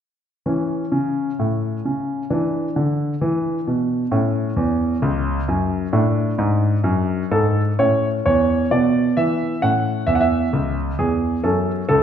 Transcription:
grand piano
0.46 E3 C#4
0.92 C#3
1.39 A2
1.85 C#3
2.30 E3 D4
2.76 D3
3.21 E3
3.67 B2
4.11 A2 C#4
4.56 E2
5.02 C#2
5.48 F#2
5.93 A2 D4
6.38 G#2
6.84 F#2
7.31 G#2 A4
7.79 A2 C#4 C#5
8.26 E2 C#5
8.71 B2 B3 D5
9.17 E3 E5
9.62 A2 C#4 F#5
10.07 E2 E5
10.15 F#5
10.21 E5
10.53 C#2
10.99 E2 G#4
11.44 F#2 C#4 A4
11.89 C#2 A4

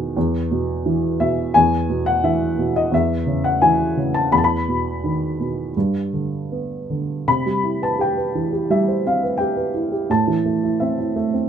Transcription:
upright piano
Already playing: E2 B2 D#3 F#5
0.17 E2
0.51 B2
0.86 E3
1.20 B2 E5
1.54 E2 G#5
1.89 B2
2.06 F#5
2.24 E3 E5
2.58 B2
2.76 D#5
2.92 E2 E5
3.27 C#3
3.44 F#5
3.62 E3 G#5
3.97 C#3
4.14 A5
4.32 E2 B5
4.38 A5
4.44 B5
4.68 B2
5.04 D#3
5.40 B2
5.77 G2
6.13 D3
6.52 B3
6.90 D3
7.28 C3 B5
7.46 G3
7.63 E4
7.82 B4 A5
7.99 G4 G5
8.17 B4
8.35 E3
8.53 G4
8.70 G3 E5
8.88 C5
9.06 C4 F5
9.23 B4
9.38 G4 G5
9.57 B4
9.74 E4
9.92 G4
10.10 A2 A5
10.27 E3
10.46 A3
10.63 E4
10.80 C4 E5
10.99 E4
11.16 A3
11.34 C4

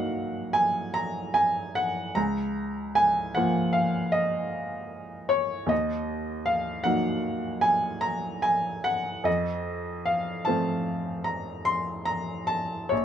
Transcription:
upright piano
Already playing: C2 F#3 A#3 D#4 D#5 F5 F#5
0.53 G#5
0.94 A#5
1.34 G#5
1.75 F#5
2.15 C#2 A#5
2.95 G#5
3.35 F3 A#3 F4 F#5
3.73 F5
4.12 D#5
5.29 C#5
5.66 D#2 D#5
6.46 F5
6.84 F#3 A#3 D#4 F#5
7.61 G#5
8.01 A#5
8.42 G#5
8.84 F#5
9.24 F2 D#5
10.06 F5
10.45 F3 A3 C4 A5
11.24 A#5
11.65 C6
12.05 A#5
12.47 A5
12.89 A#1 C#5

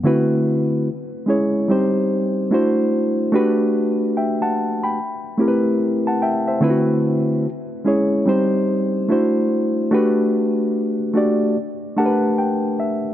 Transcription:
reed electric piano
0.03 D3 A3 C4 E4 F#4 B4
1.26 G#3 C#4 E4 G#4 C#5
1.68 G3 C4 D#4 G4 C5
2.51 A3 D4 E4 F#4 C5
3.32 A3 D4 F#4 G4 B4
4.17 E5 G5
4.42 F#5 A5
4.84 G5 B5
5.38 A3 C4 E4 G4 A#4
5.48 B4
6.07 F#5 A5
6.22 E5 G5
6.48 C5 E5
6.61 D3 A3 C4 E4 F4 B4
6.70 F#4
7.84 G#3 C#4 E4 G#4 C#5
8.26 G3 C4 D#4 G4 C5
9.09 A3 D4 E4 F#4 C5
9.91 A3 D4 F#4 G4 B4
11.13 A3 D4 F#4 G4 D5
11.96 A3 D4 G4 A#4 F#5 A5
12.06 B4
12.38 G5
12.80 E5

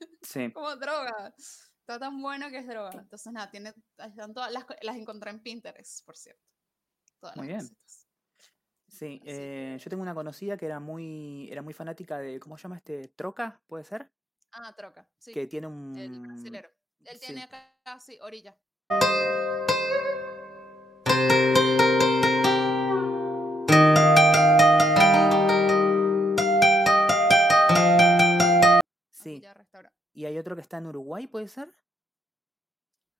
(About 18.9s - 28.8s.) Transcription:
guzheng
Already playing: G3 C5 D#5 F5
19.01 C5
19.68 C5
21.06 C3 C5
21.30 A#4
21.55 C5
21.79 A#4
22.00 C5
22.23 A#4
22.44 G4
22.91 F#4
23.02 F4
23.68 D#3 D#5
23.96 F5
24.16 G5
24.34 F5
24.59 D#5
24.80 F5
24.96 G3
25.00 G5
25.14 D#4
25.31 G4
25.49 A#4
25.69 D#5
26.38 F5
26.62 G5
26.86 D#5
27.09 F5
27.30 G5
27.50 D#5
27.69 F3
27.75 F5
27.99 G5
28.19 G5
28.40 F5
28.62 D#5

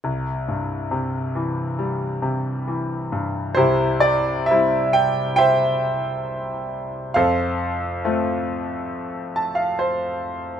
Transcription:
grand piano
0.04 C2
0.48 G2
0.91 C3
1.35 E3
1.79 G3
2.22 C3
2.67 E3
3.12 G2
3.55 C2 E4 G4 C5
4.00 D5
4.46 E5
4.50 G3 C4 E4
4.93 G5
5.36 C5 E5 G5
7.14 F2 A4 C5 F5
8.05 A3 C4 F4
9.36 A5
9.55 F5
9.79 C5

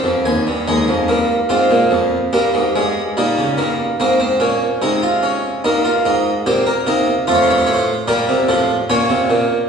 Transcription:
harpsichord
Already playing: D#3 C4
0.04 F2
0.25 D#2 G#5
0.47 G2
0.68 D#2 G#3 D#4
0.88 F2
1.08 G2 A#3
1.49 G#2 C4 F4
1.71 A#2
1.91 F2
2.33 G2 A#3 G4
2.54 G#2
2.76 G2 G#3
3.17 A#2 G3 D#4
3.38 C#3
3.57 G2 A#3
4.00 G#2 A#3 C4
4.20 C4
4.40 A#2 C#4
4.82 C3 G#3 D#4
5.03 F4
5.23 C#4
5.64 G2 A#3 D#4
5.85 F4
6.05 G#2 D#4
6.46 A#2 C4 G4
6.67 A#4
6.87 C3 A#3 D#4
7.27 F2 A3 F4 C5
7.35 C#5
7.42 C5
7.48 G2 C#5
7.58 C5
7.67 A2 C#5
7.74 C5
8.08 A#2 G3 G4 A#4
8.29 C3
8.49 A2 F3 C5
8.90 A#2 C#4 F4 C#5
9.09 C3
9.30 A#2

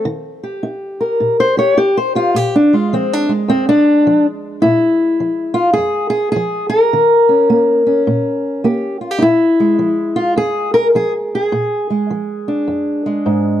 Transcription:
steel-string acoustic guitar
0.05 D#3
0.43 G4
0.63 D#4
1.01 A#4
1.20 A#2
1.40 C5
1.57 G4 C#5
1.77 D#4 G4
1.97 C5
2.15 F4 G4
2.35 A#2 G4
2.56 D4
2.73 G#3 F4
2.93 F3 C4
3.13 D4
3.29 G#3
3.48 F2 C4
3.69 D4
4.07 F3
4.62 A#2 E4
5.20 F3
5.54 F4
5.73 G#4
5.78 F2
6.10 G#4
6.32 G#4
6.36 F3
6.70 A#4
6.93 D#3
7.29 C#4
7.50 A#3
7.87 C#4
8.07 A#2
8.64 A#3 G4
9.01 F4
9.11 G4
9.18 A#2 D#4 E4
9.60 G#3
9.79 F3
10.16 F4
10.36 F2 G#4
10.74 A#4
10.95 F3 G#4
11.35 G#4
11.52 A#2
11.90 G#3
12.11 F3
12.48 D4
12.68 F2
13.06 G#3
13.26 G#2

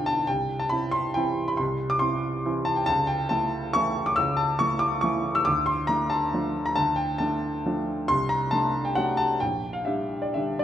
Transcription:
grand piano
Already playing: B1 D3 D4 F4 F5 G5 A5
0.06 A5
0.27 C2 G5
0.59 A5
0.69 C4 E4 B5
0.91 C6
1.14 E3 C4 E4 G5
1.48 B5
1.57 C2 C6
1.90 D6
1.99 C4 E4 C6
2.45 E3 C4 E4
2.65 A5
2.76 G5
2.86 C#2 A5
3.07 G5
3.29 A3 E4 A5
3.73 E3 A3 E4 C#6
4.06 D6
4.16 C#2 E6
4.37 A5
4.59 A3 E4 C#6
4.79 D6
5.01 E3 A3 E4 C#6
5.35 E6
5.45 D2 D6
5.66 C6
5.87 A3 D4 A#5
6.10 A5
6.33 F3 A3 D4
6.66 A#5
6.76 D2 A5
6.96 G5
7.18 A3 D4 A5
7.66 F3 A3 D4
8.08 C2 C6
8.29 A#5
8.51 A3 D4 A5
8.85 G5
8.95 F#3 A3 D4 F#5
9.17 A5
9.40 A#1 G5
9.73 F5
9.85 G3 D4 E5
10.22 D5
10.34 D3 G3 D4 E5
10.59 D5

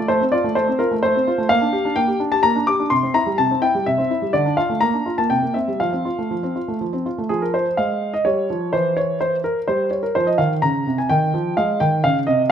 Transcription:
grand piano
0.08 A3 C5
0.21 C4
0.32 F4 D5
0.44 A3
0.55 A3 C5
0.68 C4
0.79 F4 A#4
0.91 A3
1.03 A3 C5
1.15 C4
1.27 F4
1.38 A3
1.49 A#3 F5
1.61 D4
1.73 G4
1.85 D4
1.96 A#3 G5
2.08 G4
2.20 D4
2.32 G4 A5
2.43 A#3 A#5
2.55 D4
2.67 G4 D6
2.79 D4
2.90 C3 C6
3.03 C4
3.14 E4 A#5
3.26 G3
3.38 C3 A5
3.51 C4
3.62 E4 G5
3.75 G3
3.86 C3 E5
3.98 C4
4.10 E4
4.22 G3
4.33 D3 D5
4.46 D4
4.57 F4 F5
4.69 A3
4.81 A#3 A#5
4.94 D4
5.06 F4
5.18 A#3 A5
5.30 C3 G5
5.43 A#3
5.54 C4 E5
5.68 G3
5.80 F3 F5
5.93 C4
6.05 F4
6.18 A3
6.31 F3
6.43 C4
6.56 F4
6.68 A3
6.81 F3
6.93 C4
7.06 F4
7.18 A3
7.29 F3 G#4
7.42 A#4
7.54 C5
7.77 G#3 F5
8.14 D#5
8.25 G3 C#5
8.50 F3
8.73 E3 C5
8.97 C#5
9.21 C5
9.44 A#4
9.68 G3 C5
9.91 C#5
10.03 A#4
10.15 F3 C5
10.27 D#5
10.38 D#3 F5
10.62 C#3 A#5
10.87 C3
10.98 G#5
11.09 D#3 G5
11.34 F3
11.57 G#3 F5
11.80 D#3 G5
12.04 C#3 F5
12.27 C3 D#5

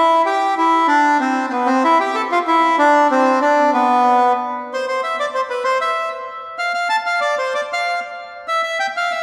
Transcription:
bandoneon
Already playing: E4
0.26 G4
0.58 E4
0.88 D4
1.20 C4
1.49 B3 C4
1.66 C4
1.84 E4
2.00 G4
2.15 A4
2.32 F4
2.47 E4
2.79 D4
3.11 C4
3.42 D4
3.74 B3
4.74 C5
4.88 C5
5.03 E5
5.20 D5
5.35 C5
5.50 B4
5.64 C5
5.81 E5
6.58 F5
6.74 F5
6.89 A5
7.06 F5
7.21 D5
7.39 C5
7.54 D5
7.73 F5
8.48 E5
8.63 E5
8.80 G5
8.97 F5
9.11 E5

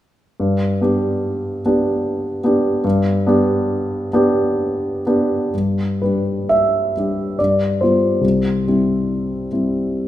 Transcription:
grand piano
0.40 G2
0.81 B3 D4 G4
1.66 B3 D4 G4
2.44 B3 D4 G4
2.84 G2
3.27 B3 D4 G4
4.13 B3 D4 G4
5.07 B3 D4 G4
5.54 G2
6.02 G3 D4 G4 B4
6.49 E5
6.97 G3 D4 G4
7.39 G2 D5
7.81 G3 B3 F4 C5
8.21 C2
8.67 G3 C4 E4
9.52 G3 C4 E4

